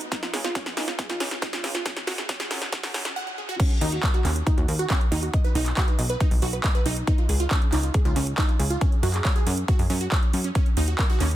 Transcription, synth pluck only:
0.12 0.22 D#4 loud
0.22 0.30 F4 medium
0.33 0.41 G#4 medium
0.44 0.55 F4 loud
0.55 0.66 C#4 loud
0.77 0.87 D#4 loud
0.88 0.95 F4 medium
0.98 1.06 G#4 medium
1.09 1.20 F4 loud
1.20 1.31 C#4 loud
1.42 1.52 D#4 loud
1.53 1.60 F4 medium
1.64 1.71 G#4 medium
1.74 1.85 F4 loud
1.85 1.96 C#4 loud
2.07 2.18 F#4 loud
2.18 2.25 G#4 medium
2.29 2.36 C#5 medium
2.40 2.50 G#4 loud
2.51 2.61 C#4 loud
2.72 2.83 F#4 loud
2.83 2.91 G#4 medium
2.94 2.99 G#5 medium
3.05 3.10 C#4 medium
3.16 3.26 F#5 loud
3.27 3.37 F#5 medium
3.38 3.48 G#4 medium
3.49 3.56 F#4 loud
3.60 3.70 C#4 loud
3.81 3.92 D#4 loud
3.92 4.00 F#4 medium
4.03 4.10 A#4 medium
4.14 4.24 F#4 loud
4.25 4.35 C#4 loud
4.46 4.57 D#4 loud
4.57 4.65 F#4 medium
4.68 4.76 A#4 medium
4.79 4.89 F#4 loud
4.90 5.00 C#4 loud
5.12 5.22 D#4 loud
5.23 5.30 F#4 medium
5.34 5.41 D#5 medium
5.44 5.55 B4 loud
5.55 5.66 D#4 loud
5.77 5.87 F#4 loud
5.88 5.95 B4 medium
5.99 6.06 D#5 medium
6.10 6.20 B4 loud
6.20 6.31 D#4 loud
6.42 6.53 F#4 loud
6.53 6.60 B4 medium
6.64 6.71 D#5 medium
6.75 6.85 B4 loud
6.86 6.96 D#4 loud
7.07 7.18 D#4 loud
7.18 7.26 F4 medium
7.29 7.36 G#4 medium
7.40 7.50 F4 loud
7.51 7.61 C#4 loud
7.73 7.83 D#4 loud
7.83 7.91 F4 medium
7.94 8.02 G#4 medium
8.05 8.16 F4 loud
8.16 8.26 C#4 loud
8.38 8.48 D#4 loud
8.49 8.56 F4 medium
8.60 8.67 G#4 medium
8.70 8.81 F4 loud
8.81 8.92 C#4 loud
9.03 9.13 F#4 loud
9.14 9.21 G#4 medium
9.25 9.32 C#5 medium
9.36 9.46 G#4 loud
9.46 9.57 C#4 loud
9.68 9.79 F#4 loud
9.79 9.86 G#4 medium
9.90 10.00 C#4 loud
10.01 10.05 F#4 medium
10.12 10.19 C#5 medium
10.33 10.38 C#4 medium
10.44 10.49 C#4 medium
10.55 10.66 C#4 loud
10.77 10.87 D#4 loud
10.88 10.95 F#4 medium
10.99 11.06 A#4 medium
11.10 11.20 F#4 loud
11.20 11.31 C#4 loud

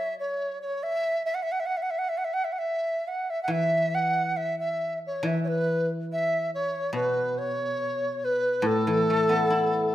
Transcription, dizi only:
0.00 0.18 E5 medium
0.19 0.59 C#5 medium
0.62 0.85 C#5 medium
0.83 1.25 E5 medium
1.25 1.36 E5 medium
1.34 1.44 F#5 medium
1.43 1.53 E5 medium
1.52 1.61 F#5 medium
1.60 1.67 E5 medium
1.66 1.79 F#5 medium
1.77 1.84 E5 medium
1.82 1.92 F#5 medium
1.90 2.00 E5 medium
1.98 2.10 F#5 medium
2.09 2.19 E5 medium
2.18 2.26 F#5 medium
2.24 2.35 E5 medium
2.33 2.46 F#5 medium
2.44 2.54 E5 medium
2.52 2.60 F#5 medium
2.59 3.09 E5 medium
3.08 3.32 F#5 medium
3.30 3.42 E5 medium
3.43 3.53 F#5 medium
3.51 3.96 E5 medium
3.95 4.38 F#5 medium
4.37 4.58 E5 medium
4.59 4.99 E5 medium
5.07 5.27 C#5 medium
5.26 5.40 E5 medium
5.44 5.49 C#5 soft
5.48 5.90 B4 medium
6.12 6.51 E5 medium
6.55 6.93 C#5 medium
6.95 7.39 B4 medium
7.38 8.26 C#5 medium
8.24 8.68 B4 medium
8.67 9.95 A4 medium

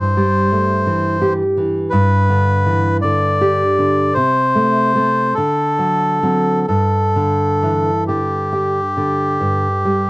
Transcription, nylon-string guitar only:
0.00 1.88 G2 soft
0.17 0.73 G3 soft
0.52 0.86 A3 soft
0.87 1.42 E3 soft
1.22 1.77 G4 medium
1.57 1.92 E3 soft
1.92 4.11 G2 medium
2.29 2.88 D3 soft
2.66 3.03 E3 soft
3.04 3.62 D3 soft
3.41 4.00 G4 soft
3.79 4.15 D3 soft
4.16 5.32 C3 medium
4.55 4.94 A3 soft
4.95 5.31 A3 soft
4.95 5.32 C4 soft
5.38 6.65 D3 medium
5.79 6.22 F#3 soft
6.23 6.64 F#3 soft
6.23 6.64 C4 soft
6.69 9.37 G2 soft
7.16 7.89 D3 soft
7.62 8.07 E3 soft
8.09 8.79 D3 soft
8.53 9.23 G4 soft
8.97 9.67 D3 soft
9.40 10.09 G2 soft
9.85 10.09 G3 soft

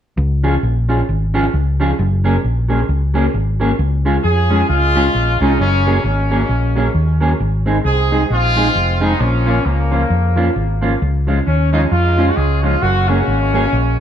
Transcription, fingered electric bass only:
0.18 0.56 C#2 loud
0.63 1.01 A#1 medium
1.09 1.47 G#1 medium
1.54 1.92 C#2 medium
1.99 2.37 F#1 loud
2.44 2.82 A#1 medium
2.89 3.27 C#2 medium
3.34 3.72 G#1 medium
3.79 4.17 C#2 loud
4.24 4.62 F2 medium
4.69 5.07 C#2 medium
5.15 5.37 A#1 medium
5.41 5.56 C2 medium
5.59 5.97 F#1 loud
6.04 6.42 G#1 medium
6.49 6.88 A#1 medium
6.94 7.33 D#2 medium
7.40 7.78 G#1 loud
7.85 8.23 C2 medium
8.30 8.68 A#1 medium
8.75 9.13 F1 medium
9.20 9.59 A#1 loud
9.65 10.04 C#2 medium
10.10 10.49 F2 medium
10.56 10.94 G#1 medium
11.02 11.40 C#2 loud
11.47 11.85 D#2 medium
11.91 12.30 F2 medium
12.37 12.75 C#2 medium
12.82 13.20 F#1 loud
13.28 13.66 G#1 medium
13.73 14.00 A#1 medium

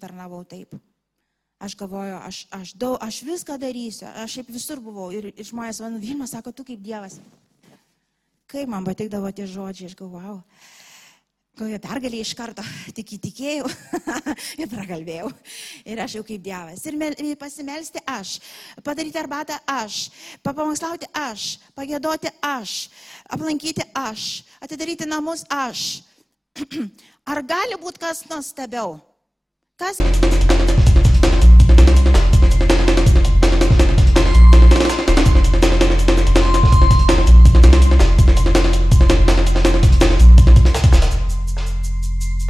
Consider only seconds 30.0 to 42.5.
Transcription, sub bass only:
30.00 30.40 F1 loud
30.41 31.40 F1 medium
31.42 31.77 A#1 medium
31.78 32.13 C2 medium
32.15 32.31 F1 medium
32.33 33.32 F1 loud
33.34 34.33 F1 medium
34.34 34.69 A#1 medium
35.07 35.24 D#1 medium
35.26 36.25 F1 loud
36.27 37.26 F1 medium
37.27 37.62 A#1 medium
37.64 37.99 C2 loud
38.00 38.17 F1 medium
38.18 39.18 F1 loud
39.19 40.18 F1 medium
40.20 40.55 A#1 medium
40.93 41.09 D#1 medium
41.11 42.49 F1 medium

